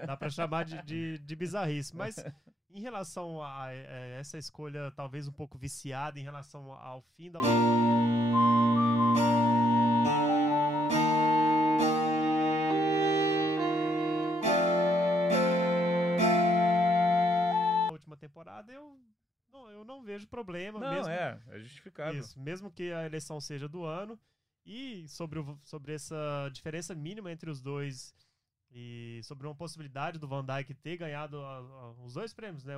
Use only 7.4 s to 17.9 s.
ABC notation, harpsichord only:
X:1
M:4/4
L:1/8
Q:1/4=69
K:Fmix
V:1 name="Harpsichord"
[B,DB]4 [B,DB]4 | [B,EB]2 [B,EB]6 | [A,CF]2 [A,CF]2 [A,CF]4 |]
V:2 name="Harpsichord" clef=bass
B,,6 D,2 | E,8 | F,8 |]